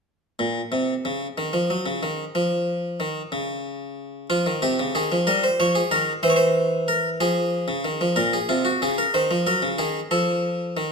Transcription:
0.39 A#2
0.72 C3
1.05 C#3
1.38 D#3
1.53 F3
1.70 F#3
1.86 C#3
2.03 D#3
2.35 F3
3.00 D#3
3.32 C#3
4.30 F3 F4
4.46 D#3
4.62 C3 G4
4.79 C#3
4.95 D#3 G#4
5.12 F3
5.27 G3 A#4
5.44 C5
5.60 F3 C#5
5.75 G#4
5.91 D#3 A#4
6.23 E3 C5
6.30 C#5
6.36 C5
6.88 A#4
7.20 F3 G#4
7.68 C#3
7.84 D#3
8.01 F3
8.16 A#2 A#4
8.33 G#4
8.49 C3 F4
8.65 F#4
8.82 C#3 G#4
8.98 A#4
9.14 D#3 C5
9.31 F3
9.47 F#3 A#4
9.62 C#3
9.78 D#3 G#4
10.11 F3 A4
10.77 D#3

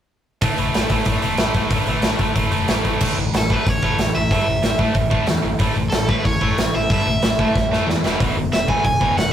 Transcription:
0.41 A1 A2 E3 A3, kick, open hi-hat
0.58 A1 A2 E3 A3, open hi-hat
0.74 A1 A2 E3 A3, snare, open hi-hat
0.89 A1 A2 E3 A3, kick, open hi-hat
1.05 A1 A2 E3 A3, kick, open hi-hat
1.22 E1 A2 E3 A3, open hi-hat
1.38 A1 A2 E3 A3, snare, open hi-hat
1.54 A1 A2 E3 A3, kick, open hi-hat
1.70 A1 A2 E3 A3, kick, open hi-hat
1.87 A1 A2 E3 A3, open hi-hat
2.02 A1 A2 E3 A3, snare, open hi-hat
2.19 A1 A2 E3 A3, kick, open hi-hat
2.36 A1 A2 E3 A3, kick, open hi-hat
2.52 E1 A2 E3 A3, open hi-hat
2.68 A1 A2 E3 A3, snare, open hi-hat
2.85 A1 A2 E3 A3, kick, open hi-hat
3.00 A1 A2 E3 A3, kick, crash
3.17 A1 A2 E3
3.34 A1 A2 E3, snare, open hi-hat
3.38 A4
3.50 A2 E3 A3 B4, kick
3.66 A1 A2 E3 C#5, kick, open hi-hat
3.83 A1 A2 E3 A3, kick
3.98 A1 A2 E3, snare, open hi-hat
4.15 A1 A2 E3 E5
4.31 G2 A2 E3 A3 E5, kick, open hi-hat
4.47 A1 A2 E3
4.63 A1 A2 E3, snare, open hi-hat
4.78 A2 E3 A3, kick
4.94 A1 A2 E3, kick, open hi-hat
5.10 A2 E3 A3, kick
5.26 E2 A2 E3, snare, open hi-hat
5.43 A1 A2 E3
5.59 A1 A2 E3 A3, kick, open hi-hat
5.75 A1 A2 E3
5.90 A1 A2 A4, snare, open hi-hat
5.94 E3
6.08 A2 E3 A3 B4, kick
6.25 A1 A2 E3 C#5, kick, open hi-hat
6.41 A1 A2 E3 A3, kick
6.58 A1 A2 E3, snare, open hi-hat
6.74 A1 A2 E3 E5
6.90 G2 A2 E3 A3 E5, kick, open hi-hat
7.07 A1 A2 E3
7.22 A1 A2 E3, snare, open hi-hat
7.39 A2 E3 A3, kick
7.55 A1 A2 E3, kick, snare
7.72 A2 E3 A3, snare
7.87 E2 A2 E3, snare
8.04 E1 E2 B2 E3, snare
8.20 E1 E2 B2 E3, kick, open hi-hat
8.36 E1 E2 B2
8.53 E1 E2 B2 E5, snare, open hi-hat
8.68 E2 B2 E3 G#5, kick
8.85 E1 E2 B2 G#5, kick, open hi-hat
9.01 E1 E2 B2 E3, kick
9.16 E1 E2 B2 F#5, snare, open hi-hat

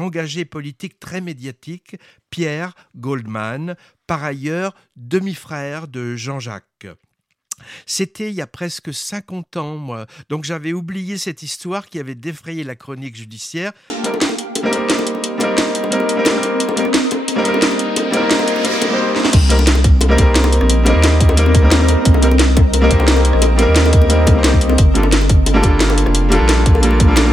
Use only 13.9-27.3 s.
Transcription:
Already playing: C4 A#4 D#5, riser
14.03 G3 A#3 C4 D#4 A#4, closed hi-hat
14.14 high bongo
14.21 snare, closed hi-hat
14.29 high bongo
14.38 closed hi-hat
14.55 closed hi-hat, high bongo
14.63 G3 A#3 C4 D#4 A#4
14.70 G3 A#3 C4, closed hi-hat, high bongo
14.74 D#4 A#4
14.90 snare, closed hi-hat
14.99 high bongo
15.07 closed hi-hat
15.15 high bongo
15.24 closed hi-hat
15.38 G3 A#3 C4, closed hi-hat, high bongo
15.42 D#4 A#4
15.58 snare, closed hi-hat, high bongo
15.75 closed hi-hat
15.84 high bongo
15.90 G3 A#3 C4 D#4 A#4, closed hi-hat
16.00 high bongo
16.09 closed hi-hat
16.16 G3 A#3 C4 D#4 A#4
16.25 snare, closed hi-hat, high bongo
16.32 G3 A#3 C4
16.36 D#4 A#4
16.43 closed hi-hat, high bongo
16.60 closed hi-hat
16.69 high bongo
16.75 G3 A#3 C4 D#4 A#4, closed hi-hat
16.85 cross-stick, high bongo
16.94 snare, closed hi-hat
17.11 closed hi-hat, high bongo
17.28 closed hi-hat, high bongo
17.35 G3 A#3 C4 D#4 A#4, cross-stick
17.42 G3 A#3 C4, closed hi-hat
17.47 D#4 A#4
17.54 high bongo
17.62 snare, closed hi-hat
17.71 high bongo
17.79 closed hi-hat
17.96 closed hi-hat, high bongo, noise sweep
18.11 G3 A#3 C4, closed hi-hat, high bongo
18.15 D#4 A#4
18.22 cross-stick
18.31 snare, closed hi-hat
18.39 high bongo
18.48 closed hi-hat
18.56 high bongo
18.63 G3 A#3 C4 D#4 A#4, closed hi-hat
18.73 cross-stick
18.82 closed hi-hat, high bongo
18.87 G3 A#3 C4
18.92 D#4 C5
19.16 snare
19.25 snare
19.33 C2 C4 A#4 D#5, kick, closed hi-hat, crash, high bongo
19.48 G3 A#3 C4 D#4 A#4, closed hi-hat
19.59 high bongo
19.67 snare, closed hi-hat
19.75 high bongo
19.84 kick, cross-stick, closed hi-hat
20.01 closed hi-hat, high bongo
20.08 G3 A#3 C4 D#4 A#4
20.15 C2 G3 A#3 C4, kick, closed hi-hat, high bongo
20.20 D#4 A#4
20.36 snare, closed hi-hat
20.44 cross-stick, high bongo
20.53 closed hi-hat
20.61 A#1, cross-stick, high bongo
20.70 closed hi-hat
20.83 G3 A#3 C4, closed hi-hat, high bongo
20.88 D#4 A#4
20.95 D#2
21.03 snare, closed hi-hat, high bongo
21.20 kick, closed hi-hat
21.29 high bongo
21.36 G3 A#3 C4 D#4 A#4, closed hi-hat
21.46 high bongo
21.55 kick, closed hi-hat
21.62 G3 A#3 C4 D#4 A#4
21.71 snare, closed hi-hat, high bongo
21.77 G3 A#3 C4, cross-stick
21.82 D#4 A#4
21.88 closed hi-hat, high bongo
22.05 C2, kick, closed hi-hat
22.14 high bongo
22.21 G3 A#3 C4 D#4 A#4, closed hi-hat
22.31 high bongo
22.39 snare, closed hi-hat
22.57 kick, cross-stick, closed hi-hat, high bongo
22.74 closed hi-hat, high bongo
22.81 G3 A#3 C4 D#4 A#4
22.88 C2 G3 A#3 C4, kick, closed hi-hat
22.92 D#4 A#4
23.00 high bongo
23.08 snare, closed hi-hat
23.16 cross-stick, high bongo
23.25 closed hi-hat
23.33 A#1, cross-stick
23.42 closed hi-hat, high bongo
23.56 G3 A#3 C4, closed hi-hat, high bongo
23.61 D#4 A#4
23.68 D#2
23.76 snare, closed hi-hat
23.86 high bongo
23.93 kick, closed hi-hat
24.02 high bongo
24.08 G3 A#3 C4 D#4 A#4, closed hi-hat
24.27 C2, kick, closed hi-hat, high bongo
24.33 G3 A#3 C4
24.37 D#4 C5
24.44 snare, closed hi-hat, high bongo
24.53 kick, cross-stick
24.61 closed hi-hat
24.69 high bongo
24.78 G1 A#3 F5 A5, kick, closed hi-hat, high bongo
24.94 G3 A#3 D4 F4 A4, closed hi-hat
25.03 high bongo
25.12 snare, closed hi-hat
25.22 high bongo
25.29 kick, cross-stick, closed hi-hat
25.46 closed hi-hat, high bongo
25.53 G3 A#3 D4 F4 A4
25.60 G1 G3 A#3 D4, kick, closed hi-hat, high bongo
25.65 F4 A4
25.80 snare, closed hi-hat
25.89 cross-stick, high bongo
25.98 closed hi-hat
26.06 F1, cross-stick, high bongo
26.15 closed hi-hat
26.29 G3 A#3 D4, closed hi-hat, high bongo
26.33 F4 A4
26.40 A#1
26.49 snare, closed hi-hat, high bongo
26.66 kick, closed hi-hat
26.75 high bongo
26.81 G3 A#3 D4 F4 A4, closed hi-hat
26.91 high bongo
27.00 kick, closed hi-hat
27.07 G3 A#3 D4 F4 A4
27.16 snare, closed hi-hat, high bongo
27.23 G3 A#3 D4, cross-stick
27.27 F4 A4

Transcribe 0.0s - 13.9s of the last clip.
engagé politique très médiatique, Pierre Goldman, par ailleurs demi-frère de Jean-Jacques. C'était il y a presque 50 ans, moi. Donc j'avais oublié cette histoire qui avait défrayé la chronique judiciaire.